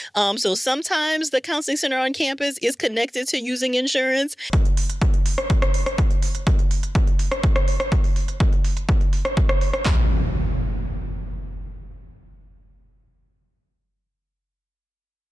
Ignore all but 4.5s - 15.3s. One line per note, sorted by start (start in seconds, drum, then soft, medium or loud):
4.53 kick loud
4.53 closed hi-hat medium
4.65 closed hi-hat soft
4.77 open hi-hat medium
4.90 closed hi-hat soft
5.02 kick loud
5.02 closed hi-hat medium
5.14 closed hi-hat soft
5.26 open hi-hat loud
5.38 cross-stick medium
5.50 kick loud
5.50 closed hi-hat medium
5.62 cross-stick medium
5.62 closed hi-hat soft
5.74 open hi-hat medium
5.86 cross-stick medium
5.86 closed hi-hat soft
5.98 kick loud
5.98 closed hi-hat medium
6.11 closed hi-hat soft
6.22 open hi-hat loud
6.35 closed hi-hat soft
6.47 kick loud
6.47 closed hi-hat medium
6.59 closed hi-hat soft
6.71 open hi-hat medium
6.83 closed hi-hat medium
6.95 kick loud
6.95 closed hi-hat medium
7.07 closed hi-hat soft
7.19 open hi-hat medium
7.31 cross-stick medium
7.31 closed hi-hat soft
7.43 kick loud
7.43 closed hi-hat medium
7.56 cross-stick medium
7.56 closed hi-hat soft
7.68 open hi-hat medium
7.80 cross-stick medium
7.80 closed hi-hat medium
7.92 kick loud
7.92 closed hi-hat medium
8.04 open hi-hat medium
8.16 open hi-hat medium
8.28 closed hi-hat soft
8.40 kick loud
8.40 closed hi-hat medium
8.53 closed hi-hat soft
8.64 open hi-hat medium
8.77 closed hi-hat medium
8.89 kick loud
8.89 closed hi-hat medium
9.01 closed hi-hat soft
9.13 open hi-hat loud
9.25 cross-stick medium
9.25 closed hi-hat soft
9.37 kick loud
9.37 closed hi-hat medium
9.49 cross-stick medium
9.49 closed hi-hat soft
9.61 open hi-hat medium
9.73 cross-stick medium
9.73 closed hi-hat medium
9.85 kick medium
9.85 clap medium
9.85 impact medium